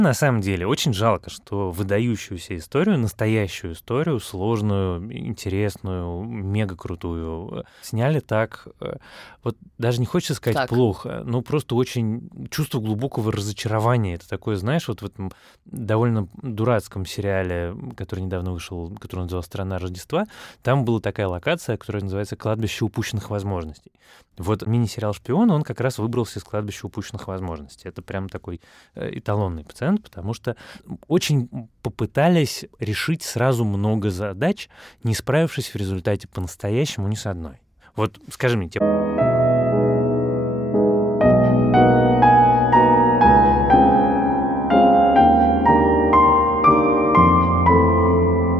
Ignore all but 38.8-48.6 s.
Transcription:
38.80 41.27 E2 soft
38.80 39.72 G#3 soft
38.80 39.73 B3 soft
38.80 39.72 D#4 soft
38.80 39.73 G#4 soft
38.80 41.27 C#5 medium
38.80 41.21 D#5 medium
39.18 39.71 B2 soft
39.18 40.72 E5 medium
39.72 40.70 G#3 soft
39.72 40.70 B3 soft
39.72 40.70 D#4 soft
39.72 40.70 G#4 soft
40.73 41.20 G#3 soft
40.73 41.20 B3 soft
40.73 41.20 D#4 soft
40.73 41.21 G#4 soft
41.21 41.72 B1 soft
41.21 41.73 D#5 medium
41.74 42.70 A#3 soft
41.74 42.71 B3 soft
41.74 42.71 D#4 soft
41.74 42.71 F#4 soft
41.74 42.24 F#5 medium
42.22 42.73 G#5 medium
42.72 43.21 A#3 soft
42.72 43.20 B3 soft
42.72 43.21 D#4 soft
42.72 43.21 F#4 soft
42.72 43.24 A#5 medium
43.21 43.72 C#2 soft
43.21 43.72 G#5 medium
43.70 44.67 G#3 soft
43.70 44.66 C4 soft
43.70 44.67 C#4 soft
43.70 44.67 F4 soft
43.70 44.69 G5 medium
44.70 45.15 G#3 soft
44.70 45.16 C4 soft
44.70 45.16 C#4 soft
44.70 45.16 F4 soft
44.70 45.19 F5 medium
45.16 45.66 D#2 soft
45.16 45.66 G5 medium
45.66 46.64 D#3 soft
45.66 46.64 A#3 soft
45.66 46.64 D4 soft
45.66 46.65 G4 soft
45.66 46.16 A#5 medium
46.13 46.66 C6 medium
46.64 47.14 D#3 soft
46.64 47.14 A#3 soft
46.64 47.14 D4 soft
46.64 47.14 G4 soft
46.64 47.17 D6 medium
47.15 47.67 F2 soft
47.15 47.68 C6 medium
47.66 48.60 E3 soft
47.66 48.60 A3 soft
47.66 48.60 C4 soft
47.66 48.60 A4 soft
47.66 48.60 B5 medium

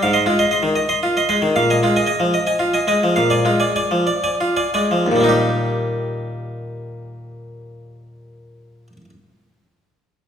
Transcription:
0.03 0.26 G#2 medium
0.03 0.15 F5 medium
0.13 0.22 D#5 medium
0.13 0.23 C6 medium
0.26 0.52 G#3 soft
0.26 0.39 F4 medium
0.39 0.48 D#5 medium
0.39 0.48 C6 medium
0.51 0.60 D#5 soft
0.51 0.61 C6 medium
0.63 0.76 D#3 soft
0.76 0.88 D#5 medium
0.89 0.98 D#5 medium
0.89 0.98 C6 medium
1.03 1.16 F4 medium
1.17 1.25 D#5 medium
1.17 1.26 C6 medium
1.29 1.54 G#3 soft
1.29 1.38 D#5 soft
1.29 1.38 C6 medium
1.42 1.54 D#3 medium
1.56 1.80 A#2 medium
1.56 1.68 F5 medium
1.70 1.78 D#5 soft
1.70 1.79 G#5 medium
1.83 2.09 G#3 soft
1.83 1.95 F4 medium
1.96 2.05 D#5 soft
1.96 2.05 G#5 medium
2.06 2.16 D#5 medium
2.06 2.17 G#5 medium
2.20 2.34 F3 medium
2.34 2.45 D#5 medium
2.47 2.57 D#5 soft
2.47 2.57 G#5 medium
2.59 2.74 F4 medium
2.74 2.84 D#5 soft
2.74 2.84 G#5 medium
2.88 3.16 G#3 soft
2.88 2.98 D#5 soft
2.88 2.98 G#5 medium
3.03 3.17 F3 medium
3.16 3.45 A#2 medium
3.16 3.32 F5 medium
3.30 3.41 D5 soft
3.30 3.42 G#5 medium
3.45 3.77 G#3 soft
3.45 3.61 F4 soft
3.60 3.71 D5 soft
3.60 3.71 G#5 soft
3.76 3.87 D5 soft
3.76 3.87 G#5 medium
3.91 4.07 F3 soft
4.07 4.22 D5 medium
4.24 4.35 D5 soft
4.24 4.35 G#5 medium
4.41 4.57 F4 soft
4.57 4.68 D5 soft
4.57 4.69 G#5 soft
4.74 5.07 G#3 soft
4.74 4.86 D5 soft
4.74 4.86 G#5 soft
4.91 5.07 F3 soft
5.06 8.87 D#2 medium
5.12 8.92 A#2 soft
5.16 8.97 G3 soft
5.20 9.01 A#3 soft
5.20 9.05 D#4 soft
5.29 9.10 G4 soft

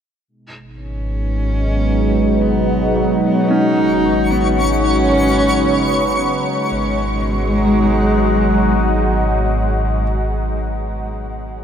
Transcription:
0.28 3.44 G#1 medium
0.28 3.49 B2 medium
0.28 6.69 G#3 medium
0.28 6.69 D#4 medium
0.63 3.50 G#3 medium
0.80 2.43 C#4 medium
0.98 6.70 F#3 medium
1.71 6.70 D#4 medium
1.71 6.70 F#4 medium
2.42 3.22 B3 medium
2.96 4.24 F#3 soft
3.24 3.50 B3 medium
3.49 6.67 G#1 medium
3.49 6.71 C#3 medium
3.49 6.10 C#4 medium
3.49 4.32 D#4 loud
3.53 6.75 C#5 medium
3.53 6.75 C#6 medium
3.83 6.71 B3 medium
4.04 6.63 D#3 medium
4.31 4.59 B3 medium
4.57 6.18 C#4 medium
5.11 7.71 A#4 medium
6.70 10.03 G#1 medium
6.70 10.05 B2 medium
6.70 10.02 G#3 medium
6.70 10.03 G#3 medium
6.70 10.03 D#4 medium
6.70 10.03 B4 soft
6.87 10.19 F#3 medium
7.04 10.36 G#3 medium
7.20 10.53 D#4 medium
7.34 10.66 F#4 medium

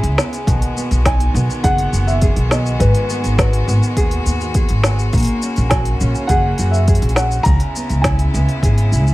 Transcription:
0.00 0.14 C#2 medium
0.00 0.43 C#3 medium
0.00 0.48 C#3 medium
0.00 9.13 G#3 medium
0.00 0.18 B3 medium
0.00 5.09 B3 medium
0.00 0.45 E4 medium
0.00 0.54 E4 medium
0.00 1.64 G#4 medium
0.00 open hi-hat soft
0.18 0.77 B3 medium
0.18 snare medium
0.18 shaker medium
0.33 open hi-hat soft
0.33 shaker soft
0.47 0.58 B1 loud
0.47 2.80 B2 medium
0.47 5.10 D#3 medium
0.47 7.43 F#4 medium
0.47 kick loud
0.47 open hi-hat medium
0.47 shaker soft
0.62 open hi-hat soft
0.77 1.35 B3 medium
0.77 shaker medium
0.91 1.29 B1 medium
0.91 open hi-hat soft
0.91 shaker soft
1.05 3.39 D#4 medium
1.05 1.66 G#5 loud
1.05 kick loud
1.05 snare medium
1.05 open hi-hat medium
1.05 shaker soft
1.20 open hi-hat soft
1.34 1.45 B1 loud
1.34 2.51 B3 medium
1.34 shaker medium
1.50 shaker soft
1.64 1.85 F#1 medium
1.64 2.22 G#4 medium
1.64 2.09 F#5 loud
1.64 kick loud
1.64 open hi-hat medium
1.64 shaker soft
1.78 open hi-hat soft
1.93 2.30 F#1 medium
1.93 shaker medium
2.07 2.53 E5 loud
2.07 shaker soft
2.22 3.42 G#4 medium
2.22 kick loud
2.22 open hi-hat medium
2.22 shaker soft
2.36 2.74 B1 medium
2.36 open hi-hat soft
2.51 3.10 B3 medium
2.51 2.81 D#5 medium
2.51 snare medium
2.51 shaker medium
2.66 shaker soft
2.80 2.91 G#1 medium
2.80 5.14 G#2 medium
2.80 3.37 B4 loud
2.80 kick loud
2.80 open hi-hat medium
2.80 shaker soft
2.94 open hi-hat soft
3.10 3.67 B3 medium
3.10 shaker medium
3.24 3.61 G#1 medium
3.24 open hi-hat soft
3.24 shaker soft
3.38 4.26 F#4 medium
3.38 4.80 B4 medium
3.38 kick loud
3.38 snare medium
3.38 open hi-hat medium
3.38 shaker soft
3.53 open hi-hat soft
3.68 3.78 G#1 medium
3.68 4.84 B3 medium
3.68 shaker medium
3.83 shaker soft
3.97 4.18 D#2 medium
3.97 4.55 G#4 medium
3.97 kick medium
3.97 open hi-hat medium
3.97 shaker soft
4.11 open hi-hat soft
4.26 4.63 D#2 medium
4.26 5.71 F#4 medium
4.26 shaker medium
4.41 shaker soft
4.54 5.75 G#4 medium
4.54 kick loud
4.54 open hi-hat medium
4.54 shaker soft
4.69 5.07 G#1 medium
4.69 open hi-hat soft
4.83 5.20 B3 medium
4.83 snare medium
4.83 shaker medium
4.99 shaker soft
5.12 5.24 A#1 loud
5.12 7.44 C#3 medium
5.12 7.43 A#3 medium
5.12 7.47 A#3 medium
5.12 kick loud
5.12 open hi-hat soft
5.12 shaker soft
5.14 open hi-hat soft
5.18 open hi-hat soft
5.20 open hi-hat soft
5.22 open hi-hat medium
5.25 open hi-hat medium
5.27 open hi-hat soft
5.42 6.01 C#4 medium
5.42 shaker medium
5.56 5.95 A#1 medium
5.56 open hi-hat soft
5.56 shaker soft
5.70 6.59 F#4 medium
5.70 6.31 G#5 medium
5.70 kick loud
5.70 snare medium
5.70 open hi-hat medium
5.70 shaker soft
5.85 open hi-hat soft
6.01 6.12 A#1 loud
6.01 7.17 C#4 medium
6.01 shaker medium
6.15 shaker soft
6.27 6.51 F#1 medium
6.27 6.88 G#4 medium
6.27 6.74 F#5 loud
6.27 kick loud
6.27 open hi-hat medium
6.27 shaker soft
6.58 6.96 F#2 medium
6.58 7.53 F#4 medium
6.58 open hi-hat soft
6.58 shaker medium
6.71 7.13 E5 medium
6.71 shaker soft
6.88 8.64 G#4 medium
6.88 kick loud
6.88 open hi-hat medium
6.88 shaker soft
6.95 open hi-hat soft
7.02 7.40 A#1 medium
7.02 open hi-hat soft
7.09 open hi-hat soft
7.15 7.76 C#4 medium
7.15 7.46 F#5 medium
7.15 snare medium
7.15 shaker medium
7.31 shaker soft
7.43 7.57 C#2 loud
7.43 9.13 C#3 medium
7.43 9.13 B3 medium
7.43 9.13 E4 medium
7.43 8.05 A#5 loud
7.43 kick loud
7.43 open hi-hat medium
7.43 shaker soft
7.60 open hi-hat soft
7.76 8.35 B3 medium
7.76 shaker medium
7.90 8.28 C#2 medium
7.90 open hi-hat soft
7.90 shaker soft
8.02 9.13 G#5 medium
8.02 kick loud
8.02 snare medium
8.02 open hi-hat medium
8.02 shaker soft
8.06 8.92 E4 medium
8.19 open hi-hat soft
8.34 8.45 C#2 loud
8.34 9.13 B3 medium
8.34 shaker medium
8.49 open hi-hat soft
8.62 8.93 G#1 medium
8.62 9.13 G#4 medium
8.62 kick loud
8.62 open hi-hat medium
8.62 shaker soft
8.78 open hi-hat soft
8.92 9.13 C#2 medium
8.92 9.13 E4 medium
8.92 shaker medium
9.07 shaker soft

